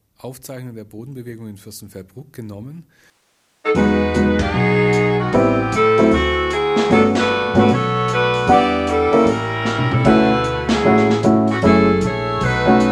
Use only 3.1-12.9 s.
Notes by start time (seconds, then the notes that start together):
3.64 F#3 B3 D#4 A4
3.75 E2 F#3 G#3 B3 D#4 F#4 B4, open hi-hat
4.15 F#3 G#3 B3 D#4, closed hi-hat
4.39 F#3 B3 D#4 G#4, kick, ride
4.54 B1
4.93 closed hi-hat
5.19 D#3 G#3 B3 F#4
5.32 A1 E3 G3 B3 C4 E4 G4, open hi-hat
5.72 A2 G3 C4 E4 A4, closed hi-hat
5.98 F#3 A3 C4 E4, open hi-hat
6.11 D2 E3 A3 C4 F#4, open hi-hat
6.50 F#3 C4 E4 G#4, closed hi-hat
6.76 snare
6.89 G1 F#3 A3 B3 C#4 D4 F#4 A4, open hi-hat
7.15 B4, snare, ride
7.19 A3 D4 F#4
7.53 G#1 A3 B3 C#4 F#4, open hi-hat
7.58 A3 D4 F#4 B4
7.69 B1, open hi-hat
7.73 B3 F#4 A4 C#5
8.08 A3, closed hi-hat
8.12 D4 F#4 B4
8.34 open hi-hat
8.47 E2 G3 B3 D4 F#5, open hi-hat
8.51 E4 G4 D5
8.87 G3 D4 E4 A4, closed hi-hat
9.12 A#3 C#4 E4 A#4, muted upright bass stroke, open hi-hat
9.25 A1 G3 C#4 E4 A#4, open hi-hat
9.65 snare
9.78 mid tom
9.91 G3 C#4 E4 A4, mid tom
10.04 D2 A3 C#4 E4 F#4 B4, kick, crash
10.44 closed hi-hat
10.69 F#3 C#4 E4 G#4, snare, ride
10.83 A1 A3 C#4 E4 F#4
10.97 snare
11.10 snare
11.23 A3 C#4 E4 F#4, closed hi-hat
11.48 E3 A3 C#4 F#4, open hi-hat
11.62 F#1 E3 A3 C#4 E4 G#4 A4, open hi-hat
12.01 A#1 A3 E4 C#5, closed hi-hat
12.05 G#4
12.41 B1 A3 D#4 F#4 B4, open hi-hat
12.66 A3 C#4 D#4 F#4
12.80 closed hi-hat